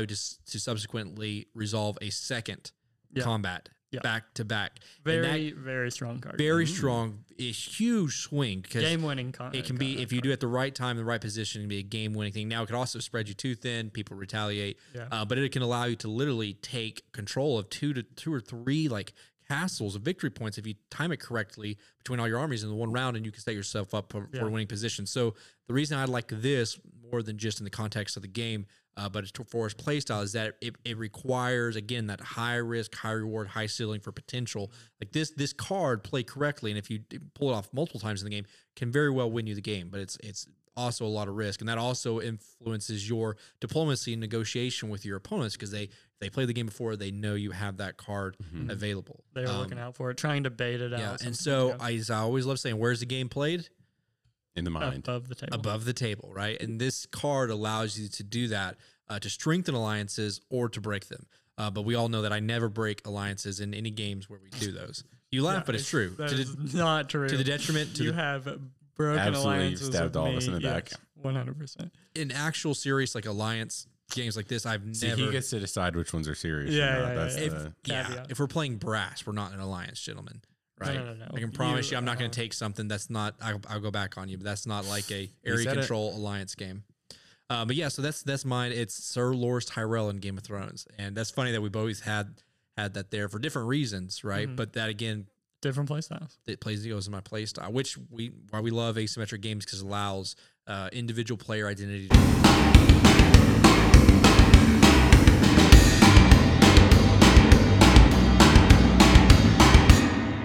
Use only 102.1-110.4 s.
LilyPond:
<<
  \new Staff \with { instrumentName = "Picked electric bass" } { \clef bass \time 4/4 \key a \dorian \tempo 4 = 201 e,,8 e,,8 e,,8 d,8 e,,8 e,,8 e,,8 e,8 | a,,8 a,,8 a,,8 a,,8 c,8 g,8 a,,8 a,,8 | d,8 d,8 d,8 c,8 e,,8 e,,8 e,,8 e,8 | e,,8 e,,8 g,,8 b,,8 e,,8 e,,8 fis,,4 |
g,,8 g,,8 b,,8 d,8 g,,8 g,,8 b,,8 b,,8 | b,,8 b,,8 dis,8 fis,,8 b,,8 b,,8 b,,4 | a,,8 a,,8 c,8 e,,8 r2 | }
  \new DrumStaff \with { instrumentName = "Drums" } \drummode { \time 4/4 <hho bd>4 <hho sn>4 <hho bd>8 bd8 <hho sn>8 bd8 | <hho bd>4 <hho sn>4 <hho bd>8 bd8 <hho sn>8 bd8 | <hho bd>4 <hho sn>4 <hho bd>8 bd8 sn8 sn8 | <cymc bd>4 <cymc sn>8 bd8 <cymc bd>4 <cymc sn>8 bd8 |
<cymc bd>4 <cymc sn>8 bd8 <cymc bd>4 <cymc sn>8 bd8 | cymc4 <cymc sn>8 bd8 <cymc bd>4 <cymc sn>8 bd8 | <cymc bd>4 <cymc sn>8 bd8 <cymc bd>4 r4 | }
>>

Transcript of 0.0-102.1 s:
you to, to subsequently resolve a second Yeah. combat Yeah. back to back. And that- Very, very strong card. very strong, a huge swing because game winning card. it can be if you do it at the right time, the right position, it can be a game winning thing. Now it could also spread you too thin. People retaliate, Yeah. uh, but it can allow you to literally take control of two to two or three like castles of victory points if you time it correctly between all your armies in the one round, and you can set yourself up for, Yeah. for a winning position. So the reason I like this more than just in the context of the game, uh, but it's for its playstyle is that it, it requires again that high risk, high reward, high ceiling for potential. Like this this card played correctly, and if you pull it off multiple times in the game, can very well win you the game. But it's it's also a lot of risk, and that also influences your diplomacy and negotiation with your opponents because they they play the game before they know you have that card available. They were looking out for it, trying to bait it Um, Yeah, out. and so yeah. I, as I always love saying, where's the game played? in the mind. above the table. above the table, right? And this card allows you to do that uh, to strengthen alliances or to break them. Uh, but we all know that I never break alliances in any games where we do those. You laugh, but it's true. That To is the- not true. to the detriment to you the- have broken Absolutely alliances. stabbed with all of me. us in the back. One hundred percent. in actual serious like alliance games like this, I've See, never. he gets to decide which ones are serious. Yeah, or yeah, That's yeah. if, the, yeah, Caveat. if we're playing brass, we're not an alliance, gentlemen. Right? no, no. I can promise you, You, I'm not going uh, to take something that's not. I'll, I'll go back on you, but that's not like a area said it. control alliance game. Uh, but yeah, so that's that's mine. It's Sir Loras Tyrell in Game of Thrones, and that's funny that we've always had had that there for different reasons, right? Mm-hmm. But that again, Different play styles. it plays it goes in my play style, which we why we love asymmetric games because it allows uh, individual player identity